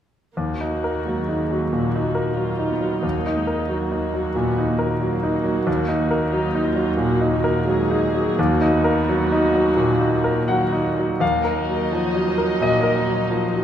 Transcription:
0.36 2.99 D#2 soft
0.36 1.69 D#2 soft
0.36 1.02 A#3 soft
0.36 1.68 F#4 soft
0.60 0.97 D#4 soft
0.84 1.20 A#4 soft
1.05 1.42 F#3 soft
1.05 1.72 G#3 soft
1.28 1.64 D#4 soft
1.51 1.86 F#3 soft
1.72 2.07 A#2 soft
1.72 2.36 A#3 soft
1.72 2.36 F#4 soft
1.95 2.29 D#4 soft
2.15 2.50 A#4 soft
2.36 2.72 F#3 soft
2.36 2.69 A#3 soft
2.36 3.03 F4 soft
2.59 2.94 D#4 soft
2.70 3.03 B3 soft
2.81 3.17 F#3 soft
3.02 4.33 D#2 soft
3.02 5.64 D#2 soft
3.02 3.36 A#3 soft
3.02 3.69 D#4 soft
3.26 3.62 D#4 soft
3.37 3.71 G#3 soft
3.47 3.84 A#4 soft
3.68 4.05 F#3 soft
3.68 4.37 A#3 soft
3.68 5.02 F#4 soft
3.91 4.27 D#4 soft
4.14 4.50 F#3 soft
4.36 4.72 A#2 soft
4.36 4.71 B3 soft
4.58 4.93 D#4 soft
4.70 6.31 A#3 soft
4.79 5.14 A#4 soft
5.00 5.36 F#3 soft
5.00 6.30 F#4 soft
5.23 5.58 D#4 soft
5.44 5.66 F#3 soft
5.67 6.94 D#2 soft
5.67 8.34 D#2 soft
5.88 6.23 D#4 soft
6.11 6.45 A#4 soft
6.32 6.67 F#3 soft
6.32 7.64 A#3 soft
6.32 6.65 D#4 soft
6.55 6.89 D#4 soft
6.65 6.98 F4 soft
6.75 7.11 F#3 soft
6.97 7.34 A#2 soft
6.97 7.31 F#4 soft
7.21 7.57 D#4 soft
7.33 7.66 F#4 soft
7.44 7.81 A#4 soft
7.66 8.05 F#3 soft
7.66 8.36 G#3 medium
7.66 8.37 G#4 soft
7.90 8.28 D#4 soft
8.14 8.52 F#3 soft
8.38 10.97 D#2 medium
8.38 9.74 D#2 medium
8.38 8.73 A#3 medium
8.38 10.46 F#4 medium
8.61 8.98 D#4 soft
8.73 9.77 B3 medium
8.84 9.22 A#4 soft
9.09 9.45 F#3 soft
9.32 9.69 D#4 soft
9.55 9.92 F#3 soft
9.77 10.14 A#2 soft
9.77 10.47 A#3 soft
10.01 10.38 D#4 soft
10.24 10.62 A#4 soft
10.48 10.88 F#3 soft
10.48 10.99 A#3 soft
10.48 10.99 F#4 soft
10.48 11.18 F#5 soft
10.72 11.12 D#4 soft
10.98 11.22 F#3 soft
11.20 12.57 D#2 soft
11.20 11.81 D#2 soft
11.20 13.64 F#3 soft
11.20 11.37 A#3 soft
11.20 13.64 D#4 soft
11.20 13.64 D#5 soft
11.20 12.58 F5 medium
11.38 11.57 D#4 soft
11.44 11.83 A#4 soft
11.57 11.75 F#4 soft
11.69 12.07 F#3 soft
11.75 11.93 A#4 soft
11.93 12.16 F3 soft
11.93 12.11 F#4 soft
12.11 12.28 D#4 soft
12.16 12.52 F#3 soft
12.28 12.45 A#3 soft
12.38 12.75 A#4 soft
12.44 12.61 D#4 soft
12.61 12.97 A#2 soft
12.61 13.19 A#2 soft
12.61 12.78 F#4 soft
12.61 13.60 D#5 soft
12.79 12.96 A#4 soft
12.83 13.20 A#4 soft
12.95 13.12 F#4 soft
13.06 13.43 F#3 soft
13.13 13.30 D#4 soft
13.30 13.53 F3 soft
13.30 13.47 A#3 soft
13.47 13.64 D#4 soft
13.54 13.64 F#3 soft

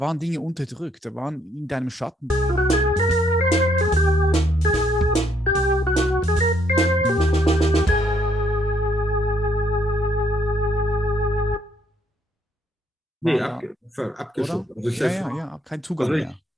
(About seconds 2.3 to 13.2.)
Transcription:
2.30 2.92 C2 medium
2.30 2.51 G#4 medium
2.49 2.56 F4 medium
2.58 2.70 F#4 medium
2.70 2.99 G#4 medium
2.70 snare medium
2.70 closed hi-hat medium
2.96 3.09 F#2 medium
2.96 3.40 A#4 medium
2.96 open hi-hat soft
3.10 3.88 F2 medium
3.10 kick soft
3.10 open hi-hat soft
3.41 3.81 C5 loud
3.51 snare medium
3.51 closed hi-hat medium
3.78 3.94 G#4 medium
3.78 open hi-hat soft
3.92 4.70 D#2 medium
3.92 kick soft
3.92 open hi-hat soft
3.97 4.32 G4 medium
4.34 snare medium
4.34 closed hi-hat medium
4.61 5.13 G#4 medium
4.61 open hi-hat soft
4.73 5.51 A#1 medium
4.73 kick soft
4.73 snare soft
4.73 open hi-hat soft
5.01 kick medium
5.15 snare medium
5.15 closed hi-hat medium
5.46 5.82 G4 loud
5.55 6.19 C2 medium
5.55 kick soft
5.55 open hi-hat soft
5.87 6.23 F#4 medium
5.96 snare medium
5.96 closed hi-hat medium
6.22 6.36 E2 medium
6.22 open hi-hat soft
6.28 6.39 G#4 medium
6.36 7.01 F2 medium
6.36 kick soft
6.36 open hi-hat soft
6.41 6.52 A#4 medium
6.70 7.09 C5 loud
6.77 snare medium
6.77 closed hi-hat medium
7.04 7.18 A#2 medium
7.04 open hi-hat soft
7.09 7.85 G4 medium
7.18 7.82 D#2 medium
7.18 snare soft
7.33 snare soft
7.47 snare medium
7.60 snare medium
7.74 snare medium
7.87 11.54 G#1 medium
7.87 11.56 G#4 medium
7.87 kick medium
7.87 crash medium

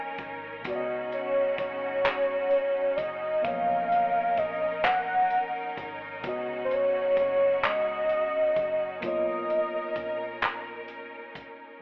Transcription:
0.00 0.15 A#1 medium
0.00 0.62 F3 medium
0.00 0.61 A#3 medium
0.00 0.60 B3 medium
0.00 11.77 C#4 medium
0.00 0.61 D#4 medium
0.00 0.63 A#4 medium
0.00 0.63 C#5 medium
0.00 0.64 D#5 medium
0.00 0.32 G#5 loud
0.18 0.66 G#1 medium
0.18 kick medium
0.18 closed hi-hat medium
0.62 1.54 C#2 loud
0.62 3.39 C#3 medium
0.62 3.42 C#3 medium
0.62 3.40 B3 medium
0.62 11.77 D#4 medium
0.62 3.42 F#4 medium
0.62 kick loud
0.62 closed hi-hat medium
0.67 3.41 F#4 medium
0.67 0.74 D5 medium
0.76 3.46 D#5 medium
1.12 1.56 C#5 medium
1.12 closed hi-hat soft
1.58 2.06 F#1 medium
1.58 2.98 C#5 loud
1.58 kick medium
1.58 closed hi-hat medium
2.05 2.94 C#2 loud
2.05 clap loud
2.05 closed hi-hat medium
2.51 closed hi-hat soft
2.96 3.41 F#1 medium
2.96 3.45 D#5 medium
2.96 kick medium
2.96 closed hi-hat medium
3.42 4.34 B1 loud
3.42 6.20 F3 medium
3.42 6.19 A#3 medium
3.42 6.18 B3 medium
3.42 6.20 A#4 medium
3.42 4.40 F5 loud
3.42 kick loud
3.42 closed hi-hat medium
3.48 6.21 C#5 medium
3.48 6.22 D#5 medium
3.92 closed hi-hat soft
4.37 5.73 A#1 medium
4.37 4.83 D#5 loud
4.37 kick medium
4.37 closed hi-hat medium
4.84 5.85 F#5 loud
4.84 clap loud
4.84 closed hi-hat medium
5.30 closed hi-hat soft
5.77 6.24 G#1 medium
5.77 kick medium
5.77 closed hi-hat medium
6.22 7.13 C#2 loud
6.22 8.98 C#3 medium
6.22 9.00 C#3 medium
6.22 8.99 B3 medium
6.22 9.00 F#4 medium
6.22 kick loud
6.22 closed hi-hat medium
6.27 9.00 F#4 medium
6.27 9.01 D#5 medium
6.64 6.74 C5 medium
6.71 7.18 C#5 loud
6.71 closed hi-hat soft
7.17 7.59 F#1 loud
7.17 7.66 C#5 loud
7.17 kick medium
7.17 closed hi-hat medium
7.63 8.52 C#2 loud
7.63 9.03 D#5 loud
7.63 clap loud
7.63 closed hi-hat medium
8.09 closed hi-hat soft
8.56 8.99 F#1 medium
8.56 kick medium
8.56 closed hi-hat medium
9.01 9.92 B1 loud
9.01 11.77 A#3 medium
9.01 11.77 B3 medium
9.01 11.78 F4 medium
9.01 kick loud
9.01 closed hi-hat medium
9.05 11.80 A#4 medium
9.05 11.79 C#5 medium
9.05 10.86 D#5 loud
9.05 11.80 D#5 medium
9.50 closed hi-hat soft
9.96 11.36 A#1 medium
9.96 kick medium
9.96 closed hi-hat medium
10.42 clap loud
10.42 closed hi-hat medium
10.88 closed hi-hat soft
11.35 11.78 G#1 medium
11.35 kick medium
11.35 closed hi-hat medium

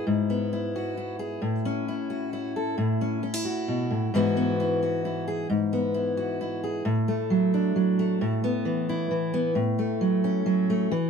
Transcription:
0.00 0.52 E4 soft
0.07 1.40 G#2 medium
0.30 1.40 B3 soft
0.53 0.97 E4 soft
0.76 1.19 F#4 soft
0.97 1.88 E4 soft
1.19 1.39 G#4 soft
1.42 2.75 A2 medium
1.65 2.75 C#4 soft
1.88 2.33 E4 soft
2.10 2.56 F#4 soft
2.33 3.23 E4 soft
2.56 2.76 A4 soft
2.78 3.89 A2 medium
3.01 3.22 C#4 soft
3.23 3.34 C#4 soft
3.34 4.13 E4 soft
3.45 4.16 F#4 soft
3.68 3.91 B2 soft
3.91 4.13 A2 medium
4.14 5.46 G#2 medium
4.14 6.85 E3 medium
4.14 4.36 B3 medium
4.14 4.60 E4 medium
4.14 4.82 F#4 medium
4.37 5.47 B3 soft
4.60 5.04 E4 medium
4.83 5.27 F#4 medium
5.05 5.47 E4 soft
5.28 5.47 G#4 medium
5.50 6.82 G#2 medium
5.73 6.82 B3 medium
5.94 6.39 E4 soft
6.17 6.62 F#4 soft
6.41 6.82 E4 soft
6.64 6.83 G#4 soft
6.85 8.21 A2 medium
7.08 7.99 A3 soft
7.30 7.75 F#3 medium
7.54 8.18 D4 soft
7.76 8.18 F#3 medium
7.99 8.43 A3 medium
8.21 9.53 A2 medium
8.44 9.32 B3 medium
8.65 9.10 E3 medium
8.89 9.53 E4 medium
9.11 9.56 E3 medium
9.34 9.53 B3 medium
9.55 10.88 A2 medium
9.79 10.69 A3 medium
10.01 10.45 F#3 medium
10.24 10.91 C#4 medium
10.46 10.88 F#3 medium
10.70 10.92 A3 medium
10.91 11.09 E3 medium

